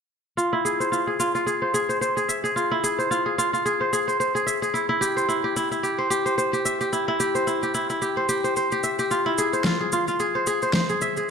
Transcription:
0.37 F4, shaker
0.53 E4
0.65 G#4, shaker
0.80 C5, shaker
0.92 F4, shaker
1.07 G#4
1.20 F4, shaker
1.35 F4, shaker
1.46 G#4, shaker
1.62 C5
1.74 G#4, shaker
1.89 C5, shaker
2.01 C5, shaker
2.17 G#4, shaker
2.29 E5, shaker
2.44 G#4, shaker
2.56 F4, shaker
2.71 E4
2.84 G#4, shaker
2.99 C5, shaker
3.11 F4, shaker
3.26 G#4
3.38 F4, shaker
3.53 F4, shaker
3.66 G#4, shaker
3.81 C5
3.93 G#4, shaker
4.08 C5, shaker
4.20 C5, shaker
4.35 G#4, shaker
4.46 E5, shaker
4.62 G#4, shaker
4.74 E4, shaker
4.89 E4
5.01 G4, shaker
5.17 C5, shaker
5.29 E4, shaker
5.44 G4
5.56 E4, shaker
5.71 E4, shaker
5.83 G4, shaker
5.98 C5
6.10 G4, shaker
6.26 C5, shaker
6.38 C5, shaker
6.53 G4, shaker
6.65 E5, shaker
6.81 G4, shaker
6.93 E4, shaker
7.08 E4
7.20 G4, shaker
7.35 C5, shaker
7.47 E4, shaker
7.63 G4, shaker
7.74 E4, shaker
7.90 E4, shaker
8.02 G4, shaker
8.17 C5
8.29 G4, shaker
8.44 C5, shaker
8.57 C5, shaker
8.72 G4, shaker
8.84 E5, shaker
8.99 G4, shaker
9.11 F4, shaker
9.26 E4
9.38 G#4, shaker
9.53 C5, shaker
9.64 F4, snare, shaker
9.81 G#4
9.92 F4, shaker
10.08 F4, shaker
10.20 G#4, shaker
10.35 C5
10.47 G#4, shaker
10.62 C5, shaker
10.73 C5, snare, shaker
10.89 G#4, shaker
11.01 E5, shaker
11.17 G#4, shaker

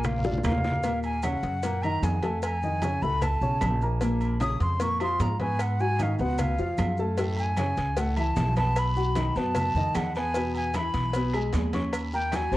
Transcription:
Already playing: A#1 A#2 A#3 A#4
0.04 F5, high bongo, low conga, high timbale, long guiro, claves, maracas
0.18 low conga
0.24 D3 D4 F4, high bongo, maracas
0.31 low conga
0.38 low bongo
0.43 D#2 A#2 A#3 A#4 F5, low conga, high timbale, low timbale, short guiro, claves, maracas
0.52 low bongo
0.58 low conga
0.64 low bongo, short guiro, maracas
0.71 low conga
0.83 A#2 A#3 A#4, cowbell, high conga, low agogo, maracas
1.03 G#5, high conga, low agogo, maracas
1.23 C#3 C#4 C#5 F#5, cowbell, high conga, low timbale, low agogo, claves, maracas
1.43 F#2, cowbell, high conga, maracas
1.63 A#2 A#3 A#4, cowbell, high conga, low agogo, maracas
1.83 D#3 D#4 D#5 A#5, high conga, low agogo, claves, maracas
2.02 F2 G#5, cowbell, high conga, low timbale, maracas
2.23 A3 A4 A5, cowbell, high conga, low agogo, maracas
2.42 G#5, cowbell, high conga, low agogo, claves, maracas
2.62 D#3 D#4 D#5, high conga, maracas
2.82 C#3 C#4 C#5, cowbell, high conga, low timbale, low agogo, maracas
3.02 C#2 A2 A3 A4 B5, maracas
3.22 A5, cowbell, high conga, low conga, low agogo, claves, maracas
3.41 B1 C#3 C#4 C#5, high conga, maracas
3.61 A#1, cowbell, high conga, low timbale, low agogo, claves, maracas
3.82 A#3 A#4 A#5, high conga, maracas
4.01 A#2 A#3 A#4, cowbell, high conga, low agogo, maracas
4.21 high conga, low agogo, maracas
4.40 C#3 C#4 C#5 D#6, cowbell, high conga, low timbale, low agogo, claves, maracas
4.60 F2 C6, cowbell, high conga, maracas
4.80 A#2 A#3 A#4 C#6, cowbell, high conga, low agogo, maracas
5.00 F3 F4 F5 C6, high conga, low agogo, claves, maracas
5.20 G#2 A#5, cowbell, high conga, low timbale, maracas
5.40 B3 B4 G#5 B5, cowbell, high conga, low agogo, maracas
5.59 F#5, cowbell, high conga, low agogo, claves, maracas
5.80 F#3 F#4 F#5 G#5, high conga, maracas
5.99 D#3 D#4 D#5 F5, cowbell, high conga, low timbale, low agogo, maracas
6.19 C#2 B2 B3 B4 F#5, maracas
6.38 F5, cowbell, high conga, low conga, low agogo, claves, maracas
6.58 F2 F3 F4 F5, high conga, maracas
6.78 F#2, cowbell, high conga, low timbale, low agogo, claves, maracas
6.97 A3 A4 A5, high conga, maracas
7.17 A2 A3 A4, cowbell, high conga, low agogo, long guiro, maracas
7.37 G#5, high conga, low agogo, maracas
7.57 C#3 C#4 C#5, cowbell, high conga, low timbale, low agogo, short guiro, claves, maracas
7.77 C#2, cowbell, high conga, short guiro, maracas
7.96 A2 A3 A4 F#5, cowbell, high conga, low agogo, long guiro, maracas
8.16 E3 E4 E5 A5, high conga, low agogo, claves, maracas
8.36 B1, cowbell, high conga, low timbale, short guiro, maracas
8.56 B3 B4 A5 B5, cowbell, high conga, low agogo, short guiro, maracas
8.76 B5, cowbell, high conga, low agogo, long guiro, claves, maracas
8.96 F#3 F#4 F#5, high conga, maracas
9.15 D#3 D#4 D#5, cowbell, high conga, low timbale, low agogo, short guiro, maracas
9.36 F#2 B2 B3 B4 A5, short guiro, maracas
9.55 cowbell, high conga, low conga, low agogo, long guiro, claves, maracas
9.75 F2 D#3 D#4 D#5, high conga, low conga, maracas
9.95 E2 F#5, cowbell, high conga, low timbale, low agogo, short guiro, claves, maracas
10.15 B3 B4 G#5 B5, high conga, short guiro, maracas
10.34 B2 B3 B4, cowbell, high conga, low agogo, long guiro, maracas
10.55 G#5, high conga, low agogo, maracas
10.74 E3 E4 E5 B5, cowbell, high conga, low timbale, low agogo, short guiro, claves, maracas
10.94 B1, cowbell, high conga, short guiro, maracas
11.13 B2 B3 B4, cowbell, high conga, low agogo, long guiro, maracas
11.33 G#3 G#4 G#5, high conga, low agogo, claves, maracas
11.53 D#2, cowbell, high conga, low timbale, short guiro, maracas
11.73 C#4 C#5 C#6, cowbell, high conga, low agogo, short guiro, maracas
11.92 cowbell, high conga, low agogo, long guiro, claves, maracas
12.13 A#3 A#4 G5 A#5, high conga, maracas
12.32 F#3 F#4 F#5 G#5, cowbell, high conga, low timbale, low agogo, short guiro, maracas
12.51 G#1 C3 C4 C5, short guiro, maracas

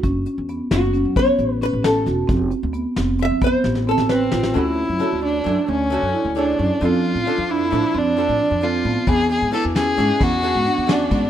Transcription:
0.03 F#1 C#4, kick, closed hi-hat
0.26 closed hi-hat
0.38 E2
0.49 B3, closed hi-hat
0.71 F#1 C#4 F#4, snare, closed hi-hat
0.94 C#4, closed hi-hat
1.05 F#2
1.16 B3 C#5, kick, closed hi-hat
1.39 A1, closed hi-hat
1.61 C#4 B4, snare, closed hi-hat
1.73 A1
1.83 C#4 A4, snare, closed hi-hat
2.06 E1 F#4, snare, closed hi-hat
2.28 F1 C4, kick, closed hi-hat
2.51 closed hi-hat
2.63 D2
2.73 B3, closed hi-hat
2.96 F1 C4, snare, closed hi-hat
3.19 C4 E5, closed hi-hat
3.31 F2
3.41 B3 C5, kick, closed hi-hat
3.64 A1, snare
3.75 snare
3.87 C4 A4
3.98 A1, snare
4.09 C4 B4, snare
4.32 A1 F4, snare
4.43 snare
4.54 D2 D3 A3 C#4 E4 F#4
4.89 F#2
4.99 D3 A3 C#4 F#4 A4
5.12 D2
5.23 D4
5.44 F#2 D3 A3 C#4 D4 E4
5.68 D2 C#4
5.90 D3 A3 C#4 F#4
6.02 F#2
6.13 E4
6.25 D2
6.35 D3 A3 D4 G#4 C#5
6.59 F#2 C#4
6.81 F2 F3 C4 D4 F4 A4
7.15 A2
7.25 F3 C4 D4 F4 A4
7.38 F2
7.49 D4 E4
7.71 A2 F3 C4 D4 A4
7.94 F2 C4 D4
8.17 F3 C4 D4 A4
8.29 A2
8.39 D4
8.51 F2
8.61 F3 C4 D4 F4 A4
8.85 A2 B3
9.07 E2 E3 B3 D4 F#4 G#4, kick, ride
9.30 G#4, ride
9.42 G#2
9.51 E3 D4 E4 F#4 A4 B4, ride
9.65 E2
9.75 C#4 G#4, snare, ride
9.97 G#2 E3 C#4 D4 F#4 G#4, ride
10.20 E2 B3 F#4, kick, ride
10.42 E3 D4 F#4 G#4, ride
10.55 G#2
10.66 D4, ride
10.78 E2
10.87 E3 C#4 D4 F#4 G#4, snare, ride
10.92 D4
11.11 G#2 B3, kick, ride

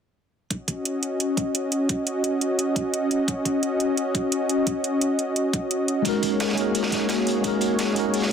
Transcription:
0.50 C#4 F#4 D#5, kick, closed hi-hat
0.68 kick, closed hi-hat
0.85 closed hi-hat
1.03 closed hi-hat
1.20 closed hi-hat
1.37 kick, closed hi-hat
1.55 closed hi-hat
1.72 closed hi-hat
1.89 kick, closed hi-hat
2.07 closed hi-hat
2.24 closed hi-hat
2.41 closed hi-hat
2.59 closed hi-hat
2.76 kick, closed hi-hat
2.94 closed hi-hat
3.11 closed hi-hat
3.28 kick, closed hi-hat
3.45 kick, closed hi-hat
3.63 closed hi-hat
3.80 closed hi-hat
3.97 closed hi-hat
4.15 kick, closed hi-hat
4.32 closed hi-hat
4.49 closed hi-hat
4.67 kick, closed hi-hat
4.84 closed hi-hat
5.01 closed hi-hat
5.19 closed hi-hat
5.36 closed hi-hat
5.53 kick, closed hi-hat
5.71 closed hi-hat
5.88 closed hi-hat
6.02 G#3 A#3 C#4 D#4 F#4 G#4 C#5, kick, closed hi-hat
6.07 F#4 A#4
6.23 kick, closed hi-hat
6.40 snare, closed hi-hat
6.49 snare
6.54 G#3 C#4 D#4, closed hi-hat
6.59 F#4 A#4
6.75 closed hi-hat
6.83 snare
6.92 kick, snare, closed hi-hat
7.09 snare, closed hi-hat
7.27 closed hi-hat
7.41 G#3 C#4 D#4, kick, closed hi-hat
7.46 F#4 A#4
7.61 closed hi-hat
7.79 snare, closed hi-hat
7.93 G#3 C#4 D#4, closed hi-hat
7.98 F#4 A#4
8.14 closed hi-hat, open hi-hat
8.22 snare

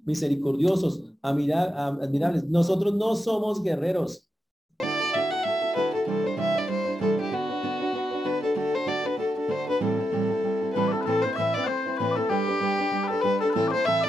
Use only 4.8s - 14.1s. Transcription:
4.82 D3 A3 E4 F#4 A4 D5
5.00 E4 F#4 A4
5.13 D3 A3 E4 F#4 A4 E5
5.30 E4 F#4 A4 F#5
5.43 A3 E4 F#4 E5
5.48 A4
5.62 E4 F#4 A4
5.75 D3 A3 E4 F#4 A4 B4
5.93 E4 F#4 A4
6.06 C3 E3 G3 D4 E4 A4 C5
6.24 G3 D4 E4 C5
6.37 C3 E3 G3 D4 E4 C5 E5
6.55 G3 D4 E4 C5 D5
6.69 G3 D4 E4 C5
6.85 G3 D4 E4 C5
7.00 C3 E3 G3 D4 E4 A4 C5
7.18 G3 D4 E4 G4 C5
7.31 D3 B3 D4 F#4 B4
7.49 D4 F#4 B4
7.63 D3 B3 D4 F#4 B4
7.80 D4 F#4 B4
7.93 B3 D4 F#4 B4
8.11 D4 F#4 B4
8.25 D3 B3 D4 F#4 B4
8.42 D4 F#4 A4 B4
8.55 D3 A3 D4 F#4 A4
8.74 D4 F#4 A4 C5
8.86 D3 A3 D4 F#4 A4 D5
9.04 D4 F#4 A4 B4
9.17 A3 D4 F#4 A4
9.35 D4 F#4 A4
9.48 D3 A3 D4 F#4 A4 C5
9.67 D4 F#4 A4 B4
9.80 A2 E3 G3 C4 E4 A4
9.99 G3 C4 E4 A4
10.12 A2 E3 G3 C4 E4 A4
10.31 G3 C4 E4 A4
10.43 G3 C4 E4 A4
10.61 G3 C4 E4 A4
10.73 A2 E3 G3 C4 E4 B4
10.77 A4
10.88 A4 D5
10.92 G3 C4 E4 A4
11.01 A4 B4
11.06 A2 E3 A3 C4 E4 A4 B4
11.21 E4 B4 C5
11.26 A3 C4
11.34 A2 E3 E5
11.39 A3 C4 E4 B4
11.54 E4 B4 D5
11.59 A3 C4
11.64 A3 C5 F#5
11.69 C4 E4 B4
11.86 A3 C4 E4 B4
11.98 A2 E3 A3 C4 E4 B4
12.11 D5
12.15 A3 C4 E4 A4 B4
12.29 G3 D4 G4 B4
12.48 D4 G4 B4
12.60 G3 D4 G4 B4
12.78 D4 G4 B4
12.92 G3 D4 G4 B4
13.04 B4
13.08 A4 B4
13.12 D4 G4
13.21 G3 D4 G4 B4
13.25 B4
13.40 G4 A4 B4
13.45 D4
13.50 A4 B4
13.55 A2 E3 A3 C4 E4 A4
13.68 C5 D5
13.72 C4 A4 C5
13.76 A3
13.85 A2 E3 A3 C4 E4 A4 E5
14.01 A4 D5
14.05 E4

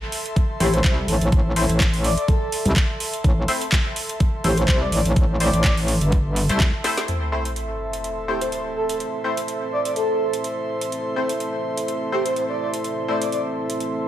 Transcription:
Already playing: A4 E5 A5 C6
0.12 open hi-hat
0.26 closed hi-hat
0.36 kick, closed hi-hat
0.60 A1 A3 C4 E4 G4 C5, open hi-hat
0.74 C5, closed hi-hat
0.84 C2 C5, kick, clap, closed hi-hat
1.08 A1 A4, open hi-hat
1.21 A1 A4, closed hi-hat
1.32 kick, closed hi-hat
1.56 A3 C4 E4 C5, open hi-hat
1.69 A1, closed hi-hat
1.80 kick, clap, closed hi-hat
1.94 open hi-hat
2.04 D5, open hi-hat
2.17 D5, closed hi-hat
2.28 A4, kick, closed hi-hat
2.52 open hi-hat
2.65 C2, closed hi-hat
2.76 kick, clap, closed hi-hat
3.00 open hi-hat
3.13 closed hi-hat
3.24 A1, kick, closed hi-hat
3.48 A3 C4 E4 C5, open hi-hat
3.61 closed hi-hat
3.72 kick, clap, closed hi-hat
3.96 open hi-hat
4.09 closed hi-hat
4.20 kick, closed hi-hat
4.44 A1 A3 C4 E4 G4 C5, open hi-hat
4.57 C5, closed hi-hat
4.68 C2 C5, kick, clap, closed hi-hat
4.81 D5
4.92 A1 D5, open hi-hat
5.05 A1, closed hi-hat
5.16 kick, closed hi-hat
5.40 A3 C4 E4 C5 D5, open hi-hat
5.53 A1 D5, closed hi-hat
5.64 kick, clap, closed hi-hat
5.77 open hi-hat
5.88 open hi-hat
6.01 G1, closed hi-hat
6.12 kick, closed hi-hat
6.36 open hi-hat
6.49 C2 A3 C4 E4 C5, closed hi-hat
6.60 kick, clap, closed hi-hat
6.84 A3 C4 E4 C5, snare, open hi-hat
6.97 snare, closed hi-hat
7.08 A3 C4 E4 A4 C5, closed hi-hat, sub drop
7.17 E5
7.26 C6
7.32 A3 C4 E4 C5
7.42 A5, closed hi-hat
7.56 closed hi-hat
7.93 closed hi-hat
8.04 closed hi-hat
8.28 A3 C4 E4 G4 C5
8.41 C5, closed hi-hat
8.52 C5, closed hi-hat
8.76 A4
8.89 A4, closed hi-hat
9.00 closed hi-hat
9.24 A3 C4 E4 C5
9.37 closed hi-hat
9.48 closed hi-hat
9.72 D5
9.85 D5, closed hi-hat
9.96 A4, closed hi-hat
10.33 closed hi-hat
10.44 closed hi-hat
10.81 closed hi-hat
10.92 closed hi-hat
11.16 A3 C4 E4 C5
11.29 closed hi-hat
11.40 closed hi-hat
11.77 closed hi-hat
11.88 closed hi-hat
12.12 A3 C4 E4 G4 C5
12.26 C5, closed hi-hat
12.36 C5, closed hi-hat
12.50 D5
12.60 D5
12.74 closed hi-hat
12.84 closed hi-hat
13.08 A3 C4 E4 C5 D5
13.22 D5, closed hi-hat
13.32 D5, closed hi-hat
13.70 closed hi-hat
13.80 closed hi-hat

